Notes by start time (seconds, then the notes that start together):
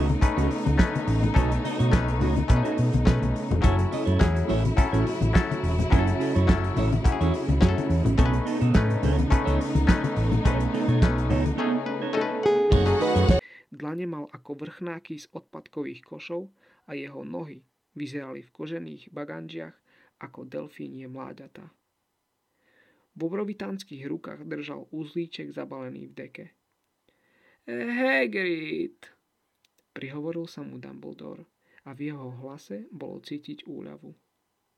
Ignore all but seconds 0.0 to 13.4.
Already playing: C#2 C#3 A3 B3 D#4
0.08 muted clean electric guitar stroke, closed hi-hat, high conga
0.21 A3 C#4 D#4 B4, muted clean electric guitar stroke, kick, closed hi-hat
0.37 C#2 A3 D#4 F#4 C#5, closed hi-hat
0.50 muted clean electric guitar stroke, open hi-hat, muted conga
0.65 C#2, muted clean electric guitar stroke, closed hi-hat, high conga
0.78 A3 C#4 D#4 B4, muted clean electric guitar stroke, kick, snare, closed hi-hat
0.94 muted clean electric guitar stroke, closed hi-hat, high conga
1.07 A1, open hi-hat
1.22 muted clean electric guitar stroke, closed hi-hat, low conga
1.34 B1 A3 C#4 D#4 F#4 A4 C#5, kick, closed hi-hat, low conga
1.50 muted clean electric guitar stroke, closed hi-hat
1.64 A3 D#4 F#4 D#5, open hi-hat, muted conga
1.79 B2 A3 D#4 F#4 C#5, closed hi-hat
1.91 B1 A3 C#4 D#4 B4, kick, snare, closed hi-hat, muted conga
2.08 muted clean electric guitar stroke, closed hi-hat
2.20 C#2 A3 D#4 F#4 C#5, open hi-hat, muted conga, low conga
2.36 closed hi-hat, high conga
2.48 B2 A3 C#4 D4 B4, muted clean electric guitar stroke, kick, closed hi-hat, muted conga
2.56 D#4
2.63 A3 D#4 F#4 C#5, closed hi-hat
2.77 B2, muted clean electric guitar stroke, open hi-hat
2.92 B1, muted clean electric guitar stroke, closed hi-hat, high conga
3.05 B2 A3 C#4 D#4 B4, muted clean electric guitar stroke, kick, snare, closed hi-hat, muted conga
3.21 B1, muted clean electric guitar stroke, closed hi-hat, high conga
3.36 open hi-hat
3.49 E1, muted clean electric guitar stroke, closed hi-hat, low conga
3.62 F#1 C#3 F#3 C#4 E4 A4 C#5, kick, closed hi-hat, muted conga, low conga
3.77 muted clean electric guitar stroke, closed hi-hat
3.92 C#4 E4 A4 D#5, open hi-hat, muted conga
4.05 F#2 C#4 E4 A4 C#5, closed hi-hat
4.19 E2 F#3 C#4 E4 G#4, kick, snare, closed hi-hat
4.35 muted clean electric guitar stroke, closed hi-hat
4.48 A1 C#4 E4 A4 C#5, open hi-hat, muted conga, low conga
4.64 muted clean electric guitar stroke, closed hi-hat, high conga
4.77 F#3 C#4 E4 A4, muted clean electric guitar stroke, kick, closed hi-hat, muted conga
4.92 A1 C#4 E4 A4 C#5, closed hi-hat
5.06 muted clean electric guitar stroke, open hi-hat, muted conga
5.21 A1, muted clean electric guitar stroke, closed hi-hat, high conga
5.33 F#3 C#4 E4 A4, muted clean electric guitar stroke, kick, snare, closed hi-hat
5.50 muted clean electric guitar stroke, closed hi-hat, high conga
5.63 E1, open hi-hat
5.78 muted clean electric guitar stroke, closed hi-hat, low conga
5.90 F#1 F#3 C#4 E4 G#4 A4 C#5, kick, closed hi-hat, low conga
5.99 A4
6.07 muted clean electric guitar stroke, closed hi-hat
6.20 C#4 E4 A4 D#5, open hi-hat
6.35 F#2 C#4 E4 A4 C#5, closed hi-hat
6.47 F#1 F#3 C#4 E4 A4, kick, snare, closed hi-hat, muted conga
6.64 muted clean electric guitar stroke, closed hi-hat
6.76 A1 C#4 E4 A4 C#5, open hi-hat, muted conga, low conga
6.92 muted clean electric guitar stroke, closed hi-hat, high conga
7.04 F#3 C#4 E4 G4, muted clean electric guitar stroke, kick, closed hi-hat, muted conga
7.12 G#4
7.21 E2 C#4 E4 A4 C#5, closed hi-hat
7.34 muted clean electric guitar stroke, open hi-hat
7.48 C#2, muted clean electric guitar stroke, closed hi-hat, high conga
7.61 F#2 F#3 C#4 E4 G#4, muted clean electric guitar stroke, kick, snare, closed hi-hat, muted conga
7.69 A4
7.77 muted clean electric guitar stroke, closed hi-hat, high conga
7.90 E2, open hi-hat
8.05 A1, muted clean electric guitar stroke, closed hi-hat, low conga
8.17 B1 A3 B3 C#4 D#4 A4 C#5, kick, closed hi-hat, low conga
8.26 B4
8.32 muted clean electric guitar stroke, closed hi-hat
8.45 B3 D#4 A4 D#5, open hi-hat
8.60 B2 B3 D#4 A4 C#5, closed hi-hat
8.74 A2 A3 C#4 D#4 B4, kick, snare, closed hi-hat
8.89 muted clean electric guitar stroke, closed hi-hat
9.02 C#2 B3 D#4 A4 C#5, open hi-hat, muted conga, low conga
9.18 muted clean electric guitar stroke, closed hi-hat, high conga
9.30 A3 C#4 D#4 B4, muted clean electric guitar stroke, kick, closed hi-hat, muted conga
9.45 C#2 B3 D#4 A4 C#5, closed hi-hat
9.60 muted clean electric guitar stroke, open hi-hat
9.75 C#2, muted clean electric guitar stroke, closed hi-hat, high conga
9.87 A3 C#4 D#4 B4, muted clean electric guitar stroke, kick, snare, closed hi-hat
10.02 muted clean electric guitar stroke, closed hi-hat, high conga
10.16 A1, open hi-hat
10.31 muted clean electric guitar stroke, closed hi-hat, low conga
10.44 B1 A3 B3 C#4 D#4 A4 B4 C#5, kick, closed hi-hat, muted conga, low conga
10.60 muted clean electric guitar stroke, closed hi-hat
10.73 B3 D#4 A4 D#5, open hi-hat, muted conga
10.88 B2 B3 D#4 A4 C#5, closed hi-hat
11.02 B1 A3 C#4 D#4 B4, kick, snare, closed hi-hat
11.16 muted clean electric guitar stroke, closed hi-hat
11.29 C#2 B3 D#4 A4 C#5, open hi-hat, low conga
11.44 muted clean electric guitar stroke, closed hi-hat, high conga
11.57 A3 B3 C#4 D#4 G#4 A4 C#5
11.73 muted clean electric guitar stroke
11.86 B4, muted clean electric guitar stroke
12.02 B3 D#4 A4 C#5
12.13 A3 C#4 D#4 A4 D#5, muted clean electric guitar stroke
12.17 A4
12.21 B4
12.29 muted clean electric guitar stroke
12.43 G#4 F#5
12.57 muted clean electric guitar stroke
12.70 F#1 D#3 A3 D#4 F#4 G#4 C#5 F#5, kick, crash, low conga
12.86 F#3 A3 C#4 D#4 G#4, muted clean electric guitar stroke, closed hi-hat
12.99 A3 D#4 G#4 B4 D#5, open hi-hat
13.15 F#2 A3 D#4 G#4 C#5, closed hi-hat
13.29 D#2 C#5, kick, snare, closed hi-hat